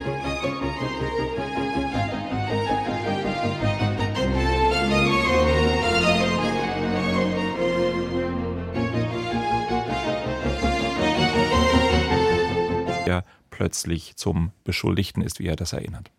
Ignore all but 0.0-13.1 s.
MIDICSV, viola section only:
0, 0, Header, 1, 2, 480
1, 0, Start_track
1, 0, Tempo, 373134
1, 1046, Time_signature, 6, 3, 24, 8
1, 8234, Tempo, 389105
1, 11594, Tempo, 371287
1, 14954, Tempo, 384862
1, 16630, End_track
2, 0, Start_track
2, 0, Title_t, "Viola section"
2, 0, Program_c, 0, 48
2, 72, Note_on_c, 0, 61, 55
2, 72, Note_on_c, 0, 65, 58
2, 170, Note_off_c, 0, 61, 0
2, 170, Note_off_c, 0, 65, 0
2, 306, Note_on_c, 0, 61, 64
2, 306, Note_on_c, 0, 65, 61
2, 405, Note_off_c, 0, 61, 0
2, 406, Note_off_c, 0, 65, 0
2, 549, Note_on_c, 0, 65, 63
2, 556, Note_on_c, 0, 61, 59
2, 648, Note_off_c, 0, 65, 0
2, 654, Note_off_c, 0, 61, 0
2, 792, Note_on_c, 0, 61, 61
2, 793, Note_on_c, 0, 65, 59
2, 891, Note_off_c, 0, 61, 0
2, 892, Note_off_c, 0, 65, 0
2, 1041, Note_on_c, 0, 68, 64
2, 1043, Note_on_c, 0, 63, 63
2, 1138, Note_off_c, 0, 68, 0
2, 1139, Note_off_c, 0, 63, 0
2, 1279, Note_on_c, 0, 63, 55
2, 1280, Note_on_c, 0, 68, 56
2, 1377, Note_off_c, 0, 63, 0
2, 1378, Note_off_c, 0, 68, 0
2, 1521, Note_on_c, 0, 68, 57
2, 1522, Note_on_c, 0, 63, 58
2, 1619, Note_off_c, 0, 68, 0
2, 1620, Note_off_c, 0, 63, 0
2, 1759, Note_on_c, 0, 65, 68
2, 1761, Note_on_c, 0, 61, 69
2, 1857, Note_off_c, 0, 65, 0
2, 1859, Note_off_c, 0, 61, 0
2, 2001, Note_on_c, 0, 61, 64
2, 2004, Note_on_c, 0, 65, 64
2, 2099, Note_off_c, 0, 61, 0
2, 2102, Note_off_c, 0, 65, 0
2, 2250, Note_on_c, 0, 65, 63
2, 2251, Note_on_c, 0, 61, 65
2, 2347, Note_off_c, 0, 61, 0
2, 2347, Note_off_c, 0, 65, 0
2, 2488, Note_on_c, 0, 60, 69
2, 2489, Note_on_c, 0, 63, 66
2, 2586, Note_off_c, 0, 60, 0
2, 2586, Note_off_c, 0, 63, 0
2, 2727, Note_on_c, 0, 60, 64
2, 2729, Note_on_c, 0, 63, 60
2, 2825, Note_off_c, 0, 60, 0
2, 2826, Note_off_c, 0, 63, 0
2, 2968, Note_on_c, 0, 63, 63
2, 2970, Note_on_c, 0, 60, 62
2, 3066, Note_off_c, 0, 63, 0
2, 3068, Note_off_c, 0, 60, 0
2, 3213, Note_on_c, 0, 60, 69
2, 3217, Note_on_c, 0, 63, 71
2, 3310, Note_off_c, 0, 60, 0
2, 3313, Note_off_c, 0, 63, 0
2, 3454, Note_on_c, 0, 63, 69
2, 3455, Note_on_c, 0, 60, 67
2, 3550, Note_off_c, 0, 63, 0
2, 3551, Note_off_c, 0, 60, 0
2, 3687, Note_on_c, 0, 60, 71
2, 3692, Note_on_c, 0, 63, 72
2, 3784, Note_off_c, 0, 60, 0
2, 3788, Note_off_c, 0, 63, 0
2, 3924, Note_on_c, 0, 63, 72
2, 3927, Note_on_c, 0, 58, 75
2, 4021, Note_off_c, 0, 63, 0
2, 4024, Note_off_c, 0, 58, 0
2, 4161, Note_on_c, 0, 58, 65
2, 4161, Note_on_c, 0, 63, 63
2, 4258, Note_off_c, 0, 58, 0
2, 4258, Note_off_c, 0, 63, 0
2, 4403, Note_on_c, 0, 58, 69
2, 4404, Note_on_c, 0, 63, 68
2, 4499, Note_off_c, 0, 58, 0
2, 4500, Note_off_c, 0, 63, 0
2, 4637, Note_on_c, 0, 63, 75
2, 4638, Note_on_c, 0, 60, 80
2, 4734, Note_off_c, 0, 63, 0
2, 4735, Note_off_c, 0, 60, 0
2, 4886, Note_on_c, 0, 60, 75
2, 4888, Note_on_c, 0, 63, 76
2, 4980, Note_off_c, 0, 60, 0
2, 4982, Note_off_c, 0, 63, 0
2, 5117, Note_on_c, 0, 60, 72
2, 5118, Note_on_c, 0, 63, 80
2, 5213, Note_off_c, 0, 60, 0
2, 5214, Note_off_c, 0, 63, 0
2, 5351, Note_on_c, 0, 65, 83
2, 5352, Note_on_c, 0, 60, 80
2, 6017, Note_off_c, 0, 60, 0
2, 6072, Note_on_c, 0, 58, 89
2, 6733, Note_off_c, 0, 65, 0
2, 6738, Note_off_c, 0, 58, 0
2, 6781, Note_on_c, 0, 66, 82
2, 6784, Note_on_c, 0, 60, 79
2, 7457, Note_off_c, 0, 66, 0
2, 7458, Note_off_c, 0, 60, 0
2, 7509, Note_on_c, 0, 57, 88
2, 7510, Note_on_c, 0, 65, 86
2, 8184, Note_off_c, 0, 57, 0
2, 8184, Note_off_c, 0, 65, 0
2, 8231, Note_on_c, 0, 58, 80
2, 8231, Note_on_c, 0, 63, 80
2, 9612, Note_off_c, 0, 58, 0
2, 9613, Note_off_c, 0, 63, 0
2, 9663, Note_on_c, 0, 65, 67
2, 9664, Note_on_c, 0, 58, 68
2, 10380, Note_off_c, 0, 58, 0
2, 10394, Note_off_c, 0, 65, 0
2, 10398, Note_on_c, 0, 60, 86
2, 10623, Note_off_c, 0, 60, 0
2, 10642, Note_on_c, 0, 58, 74
2, 10880, Note_off_c, 0, 58, 0
2, 10881, Note_on_c, 0, 57, 67
2, 11117, Note_off_c, 0, 57, 0
2, 11124, Note_on_c, 0, 58, 66
2, 11128, Note_on_c, 0, 65, 64
2, 11218, Note_off_c, 0, 58, 0
2, 11221, Note_off_c, 0, 65, 0
2, 11354, Note_on_c, 0, 58, 58
2, 11354, Note_on_c, 0, 65, 54
2, 11449, Note_off_c, 0, 58, 0
2, 11449, Note_off_c, 0, 65, 0
2, 11585, Note_on_c, 0, 58, 59
2, 11589, Note_on_c, 0, 65, 58
2, 11685, Note_off_c, 0, 58, 0
2, 11689, Note_off_c, 0, 65, 0
2, 11830, Note_on_c, 0, 65, 65
2, 11831, Note_on_c, 0, 58, 66
2, 11929, Note_off_c, 0, 65, 0
2, 11930, Note_off_c, 0, 58, 0
2, 12085, Note_on_c, 0, 65, 65
2, 12087, Note_on_c, 0, 58, 64
2, 12180, Note_off_c, 0, 65, 0
2, 12182, Note_off_c, 0, 58, 0
2, 12324, Note_on_c, 0, 65, 66
2, 12328, Note_on_c, 0, 58, 66
2, 12419, Note_off_c, 0, 65, 0
2, 12422, Note_off_c, 0, 58, 0
2, 12564, Note_on_c, 0, 57, 65
2, 12570, Note_on_c, 0, 63, 69
2, 12659, Note_off_c, 0, 57, 0
2, 12664, Note_off_c, 0, 63, 0
2, 12804, Note_on_c, 0, 57, 61
2, 12808, Note_on_c, 0, 63, 63
2, 12899, Note_off_c, 0, 57, 0
2, 12902, Note_off_c, 0, 63, 0
2, 13049, Note_on_c, 0, 63, 67
2, 13051, Note_on_c, 0, 57, 67
2, 13142, Note_off_c, 0, 63, 0
2, 13144, Note_off_c, 0, 57, 0
2, 13287, Note_on_c, 0, 61, 77
2, 13291, Note_on_c, 0, 58, 81
2, 13380, Note_off_c, 0, 61, 0
2, 13384, Note_off_c, 0, 58, 0
2, 13515, Note_on_c, 0, 58, 76
2, 13518, Note_on_c, 0, 61, 78
2, 13611, Note_off_c, 0, 58, 0
2, 13613, Note_off_c, 0, 61, 0
2, 13759, Note_on_c, 0, 61, 78
2, 13760, Note_on_c, 0, 58, 80
2, 13854, Note_off_c, 0, 58, 0
2, 13854, Note_off_c, 0, 61, 0
2, 13992, Note_on_c, 0, 54, 89
2, 13994, Note_on_c, 0, 58, 87
2, 14087, Note_off_c, 0, 54, 0
2, 14090, Note_off_c, 0, 58, 0
2, 14230, Note_on_c, 0, 58, 76
2, 14234, Note_on_c, 0, 54, 77
2, 14326, Note_off_c, 0, 58, 0
2, 14330, Note_off_c, 0, 54, 0
2, 14479, Note_on_c, 0, 58, 81
2, 14480, Note_on_c, 0, 54, 80
2, 14574, Note_off_c, 0, 58, 0
2, 14575, Note_off_c, 0, 54, 0
2, 14716, Note_on_c, 0, 60, 92
2, 14717, Note_on_c, 0, 54, 87
2, 14812, Note_off_c, 0, 60, 0
2, 14813, Note_off_c, 0, 54, 0
2, 14960, Note_on_c, 0, 54, 79
2, 14961, Note_on_c, 0, 60, 82
2, 15054, Note_off_c, 0, 54, 0
2, 15055, Note_off_c, 0, 60, 0
2, 15198, Note_on_c, 0, 54, 82
2, 15198, Note_on_c, 0, 60, 82
2, 15293, Note_off_c, 0, 60, 0
2, 15294, Note_off_c, 0, 54, 0
2, 15433, Note_on_c, 0, 53, 75
2, 15434, Note_on_c, 0, 60, 72
2, 15530, Note_off_c, 0, 53, 0
2, 15531, Note_off_c, 0, 60, 0
2, 15675, Note_on_c, 0, 60, 67
2, 15677, Note_on_c, 0, 53, 65
2, 15771, Note_off_c, 0, 60, 0
2, 15773, Note_off_c, 0, 53, 0
2, 15921, Note_on_c, 0, 53, 60
2, 15921, Note_on_c, 0, 60, 61
2, 16015, Note_off_c, 0, 53, 0
2, 16015, Note_off_c, 0, 60, 0
2, 16159, Note_on_c, 0, 60, 67
2, 16161, Note_on_c, 0, 53, 66
2, 16254, Note_off_c, 0, 60, 0
2, 16255, Note_off_c, 0, 53, 0
2, 16400, Note_on_c, 0, 53, 63
2, 16401, Note_on_c, 0, 60, 58
2, 16495, Note_off_c, 0, 53, 0
2, 16496, Note_off_c, 0, 60, 0
2, 16630, End_track
0, 0, End_of_file